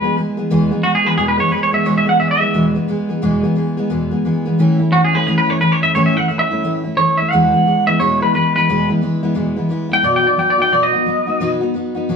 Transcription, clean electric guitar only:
Already playing: B4
0.83 F#4
0.95 G#4
1.06 B4
1.18 G#4
1.28 B4
1.40 C#5
1.52 B4
1.63 C#5
1.74 E5
1.86 C#5
1.98 E5
2.09 F#5
2.20 E5
2.31 E5
4.93 F#4
5.05 G#4
5.15 B4
5.27 G#4
5.38 B4
5.50 C#5
5.61 B4
5.72 C#5
5.83 E5
5.95 C#5
6.06 E5
6.17 F#5
6.28 E5
6.39 E5
6.97 C#5
7.18 E5
7.31 F#5
7.87 E5
8.00 C#5
8.22 B4
8.35 B4
8.56 B4
9.93 G5
10.04 D5
10.16 G5
10.27 D5
10.39 G5
10.50 D5
10.62 G5
10.73 D5
10.83 D#5

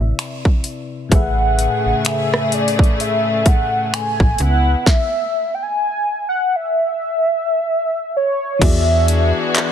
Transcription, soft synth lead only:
Already playing: E5
1.14 F#5
2.08 E5
2.54 D5
3.01 E5
3.48 F#5
3.94 G#5
4.42 F#5
4.89 E5
5.54 G5
5.63 G#5
6.29 F#5
6.56 E5
8.16 C#5
8.63 E5

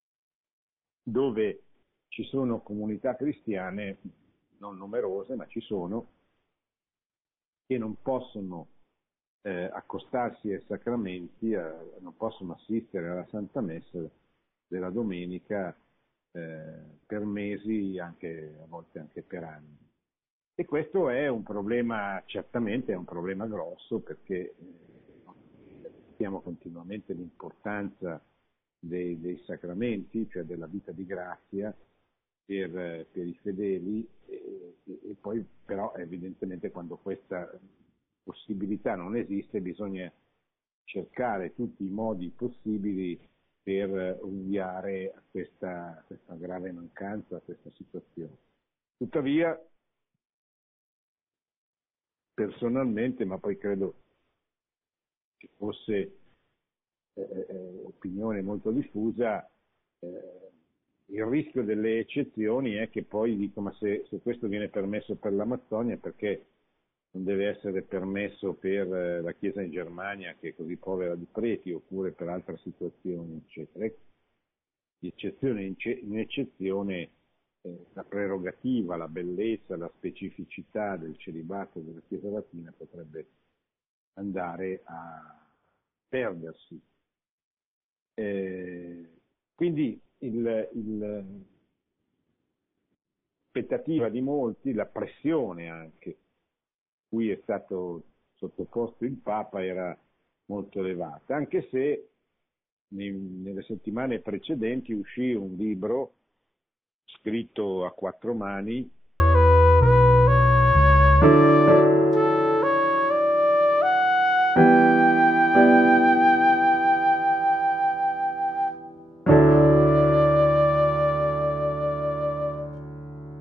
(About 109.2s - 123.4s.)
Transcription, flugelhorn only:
Already playing: C#5
109.35 B4
109.81 B4
110.27 C#5
111.22 D5
112.15 A4
112.63 C#5
113.10 D5
113.82 F#5
114.56 G5
119.30 D5

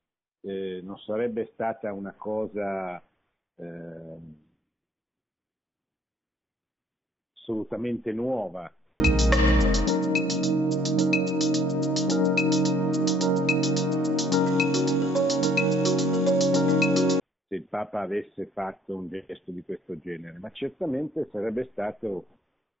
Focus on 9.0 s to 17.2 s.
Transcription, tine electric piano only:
Already playing: G#3 C4 D#4 A#4
9.86 F#3 C#4 D#4 A#4
10.97 F#3 C#4 D#4 A#4
12.08 F#3 C#4 D#4 A#4
13.19 F#3 C#4 D#4 A#4
14.31 F#3 C#4 D#4 A#4
15.41 F#3 C#4 D#4 A#4
16.53 F#3 C#4 D#4 A#4

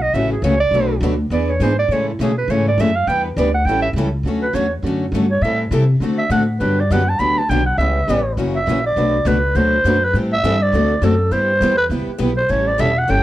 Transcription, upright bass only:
Already playing: B1
0.14 A1
0.42 C#2
0.71 B1
1.00 D2
1.30 E2
1.60 G#2
1.88 A2
2.19 B2
2.48 G#2
2.78 F#2
3.07 E2
3.37 D2
3.65 A1
3.93 C#2
4.23 D2
4.53 E2
4.82 F#2
5.11 G2
5.41 A2
5.71 C3
6.00 D3
6.30 A2
6.60 G2
6.90 F#2
7.19 D2
7.49 B1
7.77 C#2
8.08 A1
8.37 F#1
8.67 A#1
8.96 B1
9.25 C#2
9.55 D2
9.84 F#2
10.14 A2
10.43 G2
10.72 D2
11.01 F#2
11.31 G2
11.61 E2
11.90 C#2
12.07 muted upright bass stroke
12.20 B1
12.50 A1
12.79 E1
13.09 G1

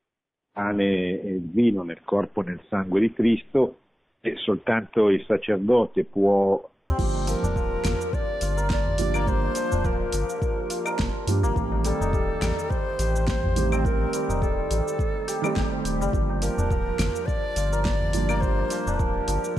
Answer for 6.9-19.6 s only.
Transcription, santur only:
Already playing: G3 C4 D#4 G4 C5
7.27 F3
7.44 D4
7.56 F3
7.85 F3
8.42 F4
8.57 A#4
9.15 A#3
9.56 F3
9.72 D4
9.84 F3
10.13 F3
10.70 F4
10.86 A#4
11.43 A#3
11.85 G3
12.01 D#4
12.14 G3
12.42 G3
13.00 G4
13.15 C5
13.72 C4
14.14 G3
14.29 D#4
14.42 G3
14.70 G3
15.28 G4
15.43 G3
15.56 G4
15.72 C5
16.01 G3
16.42 F3
16.58 D4
16.71 F3
17.00 F3
17.57 F4
17.72 A#4
18.29 A#3
18.71 F3
18.87 D4
19.00 F3
19.28 F3

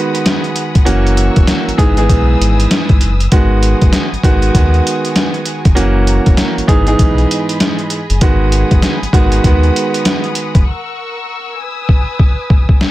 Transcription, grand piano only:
Already playing: D#3 G#3 B3 F#4
0.85 E3 A#3 C#4 F#4
1.78 G#2 E3 B3 D#4 G#4
1.97 G#2 E3 B3 D#4 G#4
3.32 D#3 G#3 B3 F#4
4.24 D#3 G#3 B3 F#4
4.55 D#3 G#3 B3 F#4
5.75 E3 A#3 C#4 F#4
6.68 G#2 E3 B3 D#4 G#4
6.87 G#2 E3 B3 D#4 G#4
8.22 D#3 G#3 B3 F#4
9.13 D#3 G#3 B3 F#4
9.45 D#3 G#3 B3 F#4

